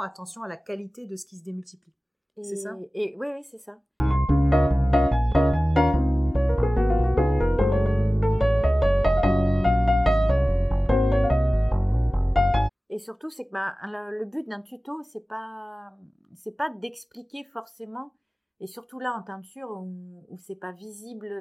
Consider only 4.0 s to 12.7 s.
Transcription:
4.00 4.23 C2 medium
4.11 4.50 C6 medium
4.29 4.64 C#2 loud
4.29 4.89 C#3 medium
4.52 4.64 C#4 medium
4.52 4.64 F4 medium
4.52 4.64 A#4 medium
4.52 4.64 D#5 medium
4.70 5.05 C2 medium
4.93 5.05 C#4 medium
4.93 5.05 F4 medium
4.93 5.05 A#4 medium
4.93 5.05 D#5 loud
4.93 5.10 F5 medium
5.11 5.31 A#1 medium
5.11 5.50 G#5 medium
5.35 5.50 C#2 medium
5.35 5.46 C#4 medium
5.35 5.46 F4 medium
5.35 5.46 A#4 medium
5.35 5.46 D#5 medium
5.53 5.88 D#2 medium
5.53 5.74 G#5 medium
5.76 5.87 C#4 medium
5.76 5.87 F4 medium
5.76 5.87 A#4 medium
5.76 5.87 F5 loud
5.76 5.93 A#5 medium
5.93 6.29 C#2 medium
5.93 6.55 C4 medium
5.93 6.55 D#4 medium
5.93 6.55 F4 medium
6.35 6.54 C2 medium
6.35 6.49 C#5 medium
6.49 6.63 A#4 medium
6.58 6.73 A#1 medium
6.63 6.77 G#4 medium
6.76 6.96 G#1 medium
6.76 7.15 A#3 medium
6.76 7.16 B3 soft
6.76 7.02 F#4 medium
6.90 7.04 F4 medium
6.99 7.15 B1 medium
7.04 7.17 F#4 medium
7.17 7.37 C#2 medium
7.17 7.57 B3 medium
7.17 7.57 D#4 medium
7.17 7.57 F4 medium
7.17 7.41 G#4 medium
7.40 7.56 F1 medium
7.40 7.59 A#4 medium
7.58 8.00 F#1 loud
7.58 9.20 G#3 medium
7.58 9.20 A3 soft
7.58 9.20 F#4 medium
7.58 7.73 C5 medium
7.72 7.84 C#5 medium
7.86 8.06 C#5 medium
8.00 8.35 G#1 medium
8.22 8.40 A4 medium
8.41 8.61 A1 medium
8.41 8.65 C#5 loud
8.64 8.80 C#2 medium
8.64 8.83 D#5 medium
8.82 9.02 F#1 medium
8.82 9.04 C#5 loud
9.04 9.21 F1 medium
9.04 9.18 D#5 loud
9.17 9.24 F5 medium
9.23 9.59 F#1 loud
9.23 10.85 F#3 medium
9.23 10.85 C#4 soft
9.23 10.85 F4 medium
9.23 9.66 D#5 loud
9.64 10.01 A#1 medium
9.64 9.86 F5 medium
9.88 10.07 F5 loud
10.06 10.26 G#1 medium
10.06 10.28 D#5 loud
10.29 10.45 C2 medium
10.29 10.91 C#5 medium
10.47 10.67 F1 medium
10.70 10.86 F#1 medium
10.89 11.24 G#1 loud
10.89 12.50 A#3 medium
10.89 12.50 C4 soft
10.89 12.51 F#4 medium
10.89 11.13 C5 medium
11.12 11.24 C#5 medium
11.24 11.30 F5 medium
11.30 11.50 C2 medium
11.30 11.69 D#5 medium
11.53 11.69 G#1 medium
11.71 11.94 F#1 medium
11.94 12.10 A#1 medium
12.13 12.33 F1 medium
12.36 12.52 F#1 medium
12.36 12.53 F5 loud
12.54 12.70 G#1 loud
12.54 12.70 G#5 loud

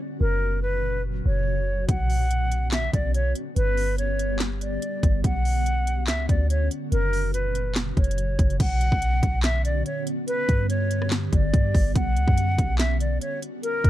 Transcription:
0.00 0.17 D3 medium
0.00 0.17 B3 medium
0.00 0.19 C#4 medium
0.00 3.52 F#4 medium
0.20 1.22 F#1 loud
0.20 1.87 A#2 medium
0.20 1.87 C#3 medium
0.20 1.87 F#3 medium
0.20 0.60 A#4 loud
0.62 1.02 B4 medium
1.26 1.86 F#1 loud
1.26 1.85 C#5 medium
1.89 2.89 B1 loud
1.89 5.21 D3 medium
1.89 6.88 B3 medium
1.89 3.55 C#4 medium
1.89 2.69 F#5 loud
1.89 kick loud
1.89 closed hi-hat medium
2.10 open hi-hat medium
2.31 closed hi-hat medium
2.52 closed hi-hat medium
2.72 2.91 E5 medium
2.72 snare loud
2.72 clap medium
2.72 closed hi-hat medium
2.93 3.34 B1 loud
2.93 3.12 D5 medium
2.93 kick medium
2.93 closed hi-hat medium
3.14 3.33 C#5 medium
3.14 closed hi-hat medium
3.35 closed hi-hat medium
3.56 4.78 G1 loud
3.56 5.23 G3 medium
3.56 5.23 G4 medium
3.56 3.96 B4 loud
3.56 closed hi-hat medium
3.77 open hi-hat medium
3.98 4.38 C#5 medium
3.98 closed hi-hat medium
4.19 closed hi-hat medium
4.40 snare loud
4.40 clap medium
4.40 closed hi-hat medium
4.61 5.21 D5 medium
4.61 closed hi-hat medium
4.82 closed hi-hat medium
5.03 5.23 G1 loud
5.03 kick loud
5.03 closed hi-hat medium
5.24 6.10 B1 loud
5.24 6.90 D3 medium
5.24 6.90 C#4 medium
5.24 8.57 F#4 medium
5.24 6.04 F#5 loud
5.24 kick loud
5.24 closed hi-hat medium
5.45 open hi-hat medium
5.66 closed hi-hat medium
5.87 closed hi-hat medium
6.07 6.28 C#2 loud
6.07 6.26 E5 medium
6.07 snare loud
6.07 clap medium
6.07 closed hi-hat medium
6.29 6.69 D2 loud
6.29 6.47 D5 medium
6.29 kick medium
6.29 closed hi-hat medium
6.50 6.68 C#5 medium
6.50 closed hi-hat medium
6.71 closed hi-hat medium
6.92 7.93 F#1 loud
6.92 8.58 A#2 medium
6.92 8.58 C#3 medium
6.92 8.58 F#3 medium
6.92 7.31 A#4 loud
6.92 closed hi-hat medium
7.13 open hi-hat medium
7.34 7.73 B4 medium
7.34 closed hi-hat medium
7.55 closed hi-hat medium
7.75 snare loud
7.75 clap medium
7.75 closed hi-hat medium
7.97 8.37 F#1 loud
7.97 8.56 C#5 medium
7.97 kick medium
7.97 closed hi-hat soft
8.04 closed hi-hat medium
8.11 closed hi-hat medium
8.18 closed hi-hat medium
8.39 8.59 F#1 loud
8.39 kick loud
8.39 closed hi-hat medium
8.50 closed hi-hat soft
8.60 8.91 B1 loud
8.60 13.59 D3 medium
8.60 13.59 B3 medium
8.60 10.26 C#4 medium
8.60 10.26 F#4 medium
8.60 9.40 F#5 loud
8.60 kick loud
8.60 closed hi-hat medium
8.60 crash loud
8.81 closed hi-hat medium
8.92 9.22 B1 loud
8.92 kick loud
9.02 closed hi-hat medium
9.23 9.83 B1 loud
9.23 kick loud
9.23 closed hi-hat medium
9.43 9.62 E5 medium
9.43 snare loud
9.43 clap medium
9.43 closed hi-hat medium
9.65 9.83 D5 medium
9.65 closed hi-hat medium
9.86 10.04 C#5 medium
9.86 closed hi-hat medium
10.07 closed hi-hat medium
10.27 11.94 G3 medium
10.27 11.94 G4 medium
10.27 10.67 B4 loud
10.27 closed hi-hat medium
10.49 11.29 G2 loud
10.49 kick medium
10.49 closed hi-hat medium
10.69 11.09 C#5 medium
10.69 closed hi-hat medium
10.91 closed hi-hat medium
11.02 cross-stick medium
11.11 snare loud
11.11 clap medium
11.11 closed hi-hat medium
11.33 11.53 G1 loud
11.33 11.92 D5 medium
11.33 kick loud
11.33 closed hi-hat medium
11.54 11.74 G2 loud
11.54 kick loud
11.54 closed hi-hat medium
11.75 11.95 G1 loud
11.75 kick loud
11.75 open hi-hat medium
11.95 12.18 B1 loud
11.95 13.62 C#4 medium
11.95 13.89 F#4 medium
11.95 12.75 F#5 loud
11.95 kick loud
11.95 closed hi-hat medium
12.17 12.27 C#2 loud
12.17 closed hi-hat medium
12.28 12.57 F#2 loud
12.28 kick loud
12.38 closed hi-hat medium
12.58 13.19 B1 loud
12.58 kick loud
12.58 closed hi-hat medium
12.79 12.97 E5 medium
12.79 snare loud
12.79 clap medium
12.79 closed hi-hat medium
13.00 13.19 D5 medium
13.00 closed hi-hat medium
13.21 13.39 C#5 medium
13.21 closed hi-hat medium
13.42 closed hi-hat medium
13.63 13.89 A#4 loud
13.63 closed hi-hat medium
13.84 13.89 C#2 loud
13.84 kick medium
13.84 closed hi-hat soft

